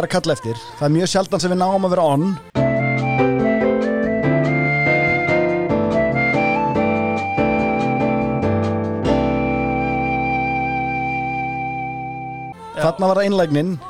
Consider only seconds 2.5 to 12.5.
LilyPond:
<<
  \new Staff \with { instrumentName = "Flute" } { \time 4/4 \key c \major \tempo 4 = 144 e''8 f''8 g''4 e''8 c''8 d''8 e''8~ | e''8 f''2. r8 | e''8 f''8 g''8 a''8 g''2~ | g''2. r8 g''8~ |
g''1~ | g''1 | }
  \new Staff \with { instrumentName = "Nylon-string guitar" } { \time 4/4 \key c \major << { <a d' e'>4. <c' g' b'>4 <c' g' b'>4. | <f c' e'>4 r8 <f b ees'>4 <f b ees'>4 <e a d'>8~ | <e a d'>4 <e a d'>4 <e a d'>4 r8 <e a d'>8~ | <e a d'>4 <e a d'>4 <e a d'>4. <c e a d'>8~ |
<c e a d'>1~ | <c e a d'>1 | } \\ { c2 a2 | d2 g,2 | c2 g,2 | c2 g,4. r8 |
r1 | r1 | } >> }
  \new Staff \with { instrumentName = "Upright bass" } { \clef bass \time 4/4 \key c \major c,8 c,4. a,,4. a,,8 | d,8 d,4. g,,4. g,,8 | c,8 c,4. g,4. c,8 | c,8 c,4. g,4. c,8~ |
c,1~ | c,1 | }
  \new DrumStaff \with { instrumentName = "Drums" } \drummode { \time 4/4 <hh bd ss>8 hh8 <hh ss>8 hh8 <hh bd>8 hh8 <hh ss>8 hh8 | <hh bd>8 <hh ss>8 hh8 hh8 <hh bd>8 <hh ss>8 hh8 hh8 | <hh bd ss>8 hh8 <hh ss>8 hh8 <hh bd>8 hh8 <hh ss>8 hh8 | <hh bd>8 <hh ss>8 hh8 <hh bd>8 <hh bd>8 <hh ss>8 hh8 <cymc bd>8 |
r4 r4 r4 r4 | r4 r4 r4 r4 | }
>>